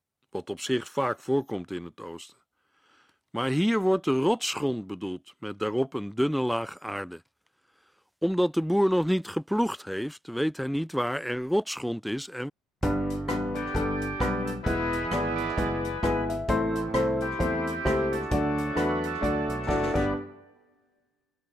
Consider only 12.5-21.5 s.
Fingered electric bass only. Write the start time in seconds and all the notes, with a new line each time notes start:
12.83 G1
13.29 A1
13.74 G1
14.20 B1
14.66 E1
15.11 G#1
15.58 F#1
16.03 G#1
16.48 A1
16.94 C2
17.40 E2
17.85 C#2
18.32 D2
18.76 E2
19.23 D2
19.48 B1
19.68 F#1
19.95 G1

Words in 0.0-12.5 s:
wat op zich vaak voorkomt in het oosten. Maar hier wordt de rotsgrond bedoeld, met daarop een dunne laag aarde. Omdat de boer nog niet geploegd heeft, weet hij niet waar er rotsgrond is en